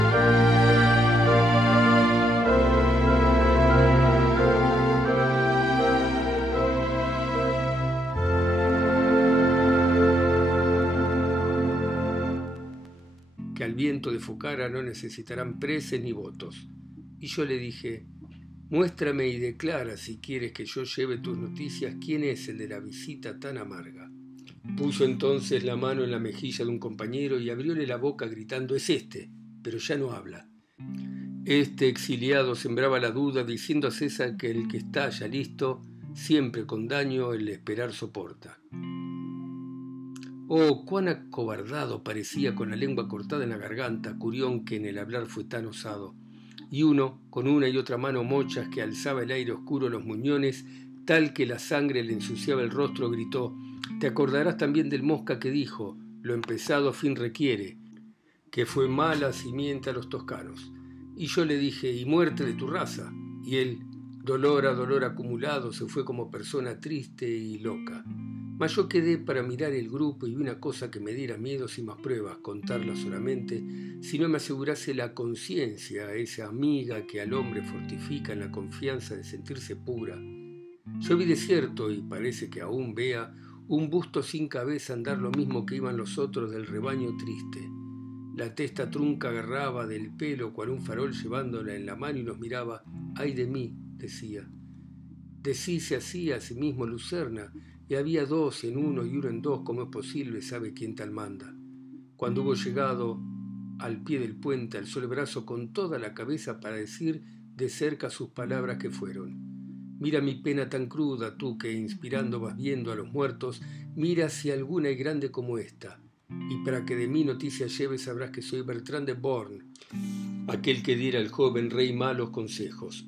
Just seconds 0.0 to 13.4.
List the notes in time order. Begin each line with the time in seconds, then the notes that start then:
Already playing: A1 A2 F4 G4 A4 F5
0.08 A#1 A#2 A#3 D4 F4 G4 A#4 G5 F6
0.13 A#3 D4 D5 G5
0.67 A#3 F4 D5 F6
1.24 A#3 D4 F4 G4 D5 F5 F6
1.28 F5
1.83 A#3 F4 D5 F6
2.43 C2 C3 A#3 C4 E4 F4 A4 C5 E5 F6
3.05 A#3 C5 F6
3.69 C4 G4 A#4 C5 F6
3.73 A#3
4.36 A#3 F4 A4 C5 F5 F6
5.05 C2 C3 A#3 E4 G4 C5 G5 E6
5.77 A#3 A#4 C5 E6
6.52 A#3 E4 C5 E5 E6
7.34 A#3 C5 E6
8.15 F1 F2 A3 C4 F4 A4 C5 A5 F6